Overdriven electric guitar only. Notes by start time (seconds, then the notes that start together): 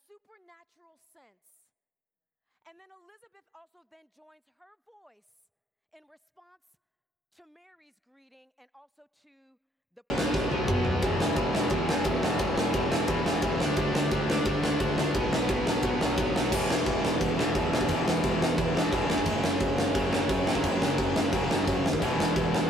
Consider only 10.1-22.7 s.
Already playing: B2 F#3 B3
10.50 F#3 B3
10.54 B2
10.67 B2 F#3
10.71 B3
11.02 E2 B2 E3
11.19 E2 B2 E3
11.36 E2 B2 E3
11.55 E2 B2 E3
11.71 E2 B2 E3
11.89 E2 B2 E3
12.05 E2 B2 E3
12.22 E2 B2 E3
12.40 E2 B2 E3
12.56 E2 B2 E3
12.73 E2 B2 E3
12.90 E2 B2 E3
13.08 E2 B2 E3
13.25 E2 B2 E3
13.42 E2 B2 E3
13.60 D3 A3 D4
13.77 D3 A3 D4
13.94 D3 A3 D4
14.11 D3 A3 D4
14.28 D3 A3 D4
14.45 D3 A3 D4
14.62 D3 A3 D4
14.80 D3 A3 D4
14.98 D3 A3 D4
15.15 B2 F#3 B3
15.32 B2 F#3 B3
15.49 B2 F#3 B3
15.66 B2 F#3 B3
15.83 B2 F#3 B3
16.00 B2 F#3 B3
16.18 B2 F#3 B3
16.34 B2 F#3 B3
16.50 E2 B2
16.54 E3
17.36 B2 E3
17.41 E2
17.54 E2 B2 E3
17.88 E2 B2
17.92 E3
18.74 E2 B2 E3
18.91 E2 B2
18.95 E3
19.08 F#2 C#3
19.12 F#3
19.94 F#2 C#3 F#3
20.11 C#3 F#3
20.15 F#2
20.47 F#2 C#3 F#3
21.32 F#2 C#3 F#3
21.49 F#2 C#3 F#3
22.00 E2 B2 E3